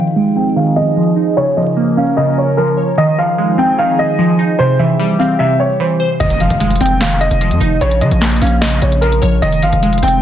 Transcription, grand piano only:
Already playing: F5
0.36 G5
0.56 F5
0.76 D#5
1.37 C#5
1.57 D#5
1.97 F5
2.17 D#5
2.38 C#5
2.57 A#4
2.98 D#5
3.18 F5
3.59 G5
3.78 F5
3.99 D#5
4.59 C5
4.79 E5
5.19 F5
5.39 E5
5.60 C#5
5.80 C5
6.20 D#5
6.40 F5
6.81 G5
7.01 F5
7.21 D#5
7.81 C#5
8.01 D#5
8.41 F5
8.61 D#5
8.82 C#5
9.01 A#4
9.42 D#5
9.63 F5
10.03 G5

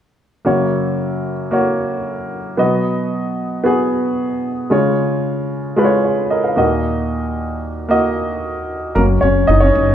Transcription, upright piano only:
0.45 F#2 C#3 A#3 F#4 C#5
1.51 A#3 F#4 C#5
2.57 B2 F#3 B3 F#4 D#5
3.64 B3 F#4 G#4
4.70 C#3 G#3 F4 C#5
5.76 G#3 F4 B4
5.85 C#5
6.04 G#4 C#5
6.30 A#4 D#5
6.44 B4 F5
6.56 D#2 A#2 A#3 F#4 D#5
7.89 A#3 F#4 D#5
8.95 F#3 A#3 C#4 A#4
9.21 C#4 C#5
9.47 D#4 D#5
9.60 C#4 C#5

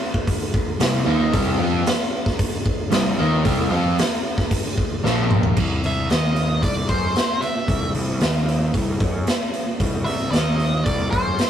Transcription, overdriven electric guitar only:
0.80 C3 G3
1.06 D#3 A#3 D#4
1.33 C3 G3 C4
1.59 F3 C4 F4
2.91 C3 G3
3.19 D#3 A#3 D#4
3.44 C3 G3 C4
3.70 F3 C4 F4
5.04 A#2 F3 A#3

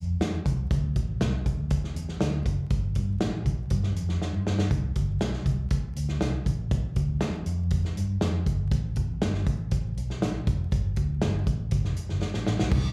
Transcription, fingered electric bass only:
Already playing: F2
0.20 E2
0.45 C2
0.71 D2
0.96 A1
1.20 C2
1.46 D2
1.96 E2
2.21 D2
2.45 F#1
2.70 G1
2.96 G2
3.20 A1
3.46 B1
3.71 G2
3.96 F2
4.21 muted fingered electric bass stroke
4.33 G2
4.46 G2
4.71 C2
4.96 G1
5.21 B1
5.46 C2
5.83 muted fingered electric bass stroke
5.96 D2
6.20 C2
6.46 A1
6.71 B1
6.97 D2
7.21 E2
7.46 F2
7.96 G2
8.22 F2
8.46 G1
8.71 A1
8.96 E2
9.23 G1
9.47 A1
9.97 B1
10.23 A1
10.47 F1
10.72 G1
10.97 D2
11.23 G1
11.47 A1
11.72 G1
11.85 F1
12.11 G1
12.35 A1
12.48 A1
12.60 B1
12.72 C2

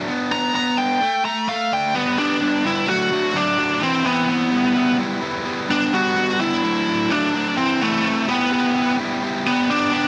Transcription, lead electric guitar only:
0.32 A#5
0.55 A#5
0.78 G5
1.25 A#5
1.49 F5
1.73 G5
1.95 B3
2.19 D4
2.66 E4
2.89 F#4
3.36 D4
3.83 C4
4.07 B3
5.71 D4
5.94 F#4
6.41 E4
7.11 D4
7.58 C4
7.81 A3
8.29 B3
9.47 B3
9.71 D4

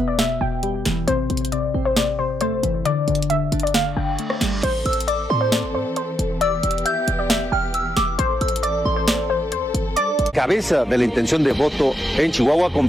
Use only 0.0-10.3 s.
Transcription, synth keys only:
Already playing: B2 B3
0.19 B2
0.42 B2
0.63 G3
0.86 E3
1.08 C3
1.31 C3
1.53 C3
1.74 C4
1.97 C3
2.19 C3
2.42 A3
2.63 E3
2.85 D3
3.08 D3
3.31 D3
3.53 D4
3.75 D3
3.96 D3
4.19 A3
4.41 G3

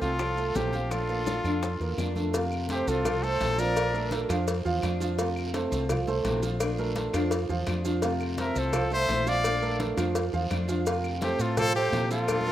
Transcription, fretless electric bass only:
0.02 C2
0.55 A#1
1.44 F2
1.80 E2
1.98 F2
2.87 C2
3.41 A#1
4.30 F2
4.65 E2
4.83 F2
5.72 C2
6.25 A#1
7.14 F2
7.49 E2
7.67 F2
8.56 C2
9.09 A#1
9.97 F2
10.33 E2
10.51 F2
11.39 A2
11.92 A#2

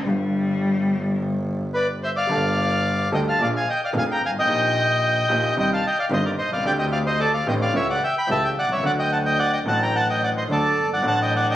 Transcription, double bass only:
0.06 G1
2.29 G1
3.12 D2
3.39 A#1
3.94 F1
4.20 G#1
4.47 A#1
5.30 A#1
5.56 C2
6.10 G1
6.37 C2
6.64 D2
7.46 A1
7.72 C#2
8.27 C#2
8.55 C2
8.82 D2
9.66 A1
10.48 D2
10.77 G1
11.05 A1

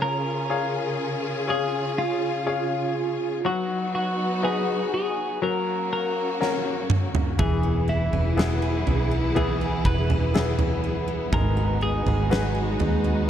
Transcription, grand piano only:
Already playing: C#4
0.50 G#4 C#5 F5
1.47 G#4 C#5 F5
2.47 G#4 C#5 F5
3.45 F#3
4.43 D#4 F#4 B4
5.42 F#3
6.40 C#4 F#4 A#4
7.39 E3
8.37 B3 E4 G#4
9.35 B3 E4 G#4
10.34 B3 E4 G#4
11.32 G#3
12.30 F#4 G#4 B4

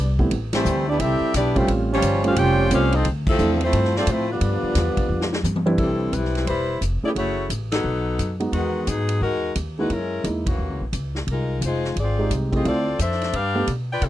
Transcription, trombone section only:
Already playing: D4
0.53 E3 G3 C4
0.88 D4
0.99 G3 C4 E4
1.35 D4
1.56 E3 G3 C4
1.90 F3 G3 C#4
2.24 G3 C#4 F4
2.35 G3 C#4 G4
2.70 G3 C#4 F4
2.94 D#4
3.26 C3 F3 A3
3.61 F3 A3 C4
3.95 F3 A3 D4
4.08 F3 A3 C4
4.28 D3 F3 B3

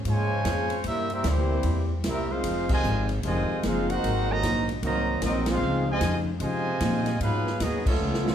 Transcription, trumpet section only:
0.09 F4 C5 C#5 G#5
0.87 C4 G4 A#4 E5
1.13 C4 G4 A#4 E5
1.28 A#3 E4 G4 C5
2.07 C4 G4 A#4 E5
2.31 D#4 G#4 C5 F5
2.72 F4 C5 D#5 G#5
3.25 F4 C5 D#5 G#5
3.66 D#4 G#4 C5 F5
3.90 D#4 A#4 C5 F#5
4.32 F#4 C5 D#5 A#5
4.84 F#4 C5 D#5 A#5
5.24 C4 F#4 A#4 D#5
5.50 D#4 G#4 C5 F5
5.90 F4 C5 D#5 G#5
6.41 F4 C5 D#5 G#5
7.21 D#4 G#4 B4 F5
7.61 B3 F#4 G#4 D#5
7.87 B3 F4 A4 C#5

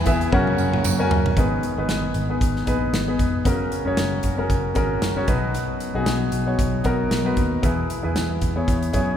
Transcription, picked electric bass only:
0.06 E2
0.32 F#2
0.58 F#2
0.84 F#2
1.10 F#2
1.37 G#1
1.77 G#1
1.88 G#1
2.15 G#1
2.41 G#1
2.67 A#1
2.93 G#1
3.19 F1
3.45 F#1
3.86 F#1
3.97 F#1
4.24 F#1
4.50 F#1
4.76 G#1
5.01 F#1
5.28 B1
5.95 B1
6.06 B1
6.33 B1
6.59 B1
6.85 B1
7.11 B1
7.37 D#2
7.63 E2
8.04 E2
8.15 E2
8.42 E2
8.68 E2
8.94 F#2

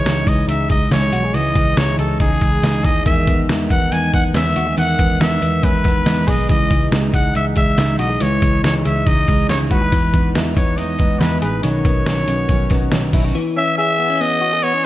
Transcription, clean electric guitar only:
Already playing: E3 G#3 G#4
0.05 D#4
0.27 G#3
0.48 D#4
0.69 G#3
0.91 C#4
1.02 D#4
1.13 F#4
1.24 G#4
1.34 E3
1.56 G#3
1.77 D#4
1.99 G#3
2.20 D#4
2.42 G#3
2.63 D#4
2.85 G#4
3.06 D#3
3.28 B3
3.49 D#4
3.71 B3
3.92 D#4
4.14 B3
4.35 C#4
4.56 F#4
4.67 G#4
4.77 D#3
4.99 B3
5.41 B3
5.63 C#4
5.73 D#4
5.84 B3
6.06 D#4
6.27 G#4
6.49 E3
6.70 G#3
6.92 D#4
7.13 G#3
7.35 D#4
7.56 G#3
7.78 D#4
7.99 F#4
8.10 G#4
8.21 E3
8.42 G#3
8.63 D#4
8.85 G#3
9.07 D#4
9.28 G#3
9.49 D#4
9.71 F#4
9.82 G#4
9.92 E3
10.13 B3
10.35 D#4
10.56 B3
10.78 D#4
10.99 B3
11.21 D#4
11.42 G#4
11.63 D#3
11.85 B3
12.06 C#4
12.28 B3
12.50 C#4
12.71 B3
12.92 C#4
13.14 E4
13.24 F#4
13.35 E3
13.57 C#4
13.78 G#4
13.99 B3
14.10 C#4
14.21 B3
14.41 F#4
14.53 G#4
14.63 B3
14.73 C#4

